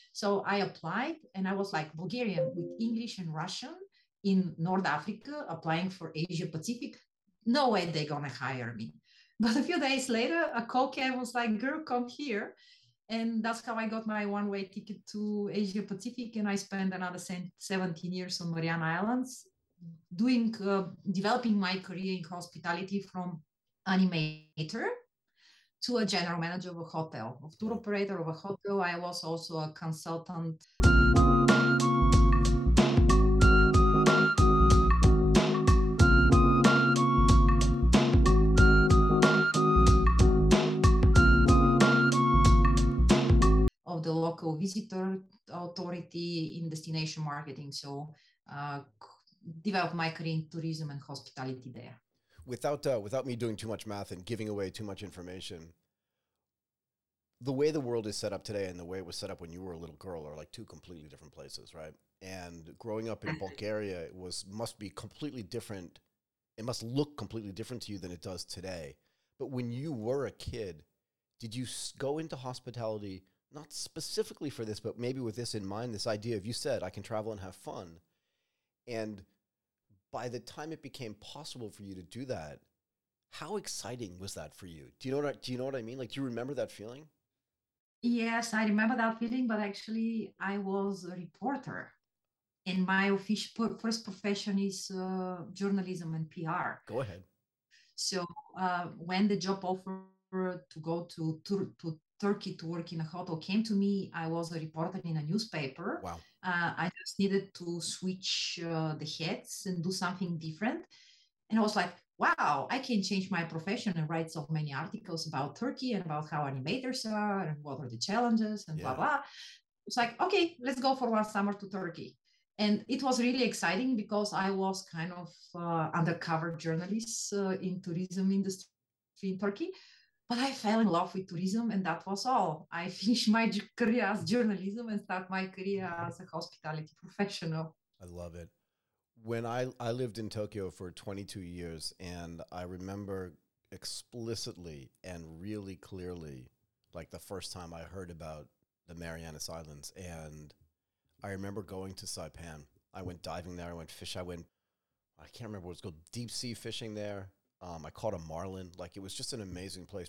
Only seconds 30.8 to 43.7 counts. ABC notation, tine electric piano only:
X:1
M:4/4
L:1/16
Q:"Swing 16ths" 1/4=93
K:Bbm
V:1 name="Tine electric piano"
[D,B,CF]2 [D,B,CF]8- [D,B,CF] z [D,B,CF]2 [E,A,CG]2 | [E,A,CG]3 [E,A,CG]2 z [E,A,CG]3 z [E,A,CG]6 | [D,B,CF]2 [D,B,CF]8- [D,B,CF] z [D,B,CF]2 [E,A,CG]2 | [E,A,CG]3 [E,A,CG]2 z [E,A,CG]3 z [E,A,CG]6 |
[D,B,CF]2 [D,B,CF]8- [D,B,CF] z [D,B,CF]2 [E,A,CG]2 |]